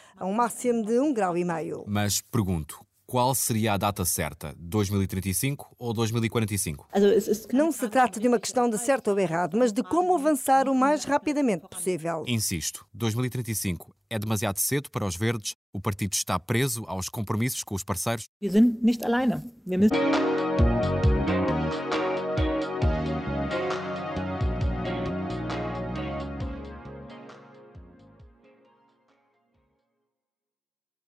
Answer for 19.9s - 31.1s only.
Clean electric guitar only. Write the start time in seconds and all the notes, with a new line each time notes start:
19.92 D#4 F#4 A#4 C#5
20.37 muted clean electric guitar stroke
20.58 muted clean electric guitar stroke
21.27 D#4 F#4 A#4 C5
21.72 muted clean electric guitar stroke
21.92 D#4 F#4 A#4 C#5
22.37 D#4 F#4 A#4 C#5
22.81 muted clean electric guitar stroke
23.06 muted clean electric guitar stroke
23.50 D#4 F4 F#4 C5
23.96 muted clean electric guitar stroke
24.16 muted clean electric guitar stroke
24.84 D#4 F4 F#4 C#5
25.30 muted clean electric guitar stroke
25.50 D#4 F4 F#4 G#4
25.95 D#4 F4 F#4 C#5
26.40 muted clean electric guitar stroke
26.64 muted clean electric guitar stroke
27.09 C#4 G#4 A#4 D#5
27.53 muted clean electric guitar stroke
27.74 muted clean electric guitar stroke
28.43 C#4 G#4 A#4 C5
28.64 A#5
28.88 muted clean electric guitar stroke
29.08 C#4 G#4 A#4 C#5 G#5
29.33 F5
29.53 C#4 G#4 A#4 C5 C#5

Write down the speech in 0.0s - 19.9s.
a um máximo de um grau e meio. Mas pergunto, qual seria a data certa? 2035 ou 2045? Não se trata de uma questão de certo ou errado, mas de como avançar o mais rapidamente possível. Insisto, 2035 é demasiado cedo para os verdes? O partido está preso aos compromissos com os parceiros?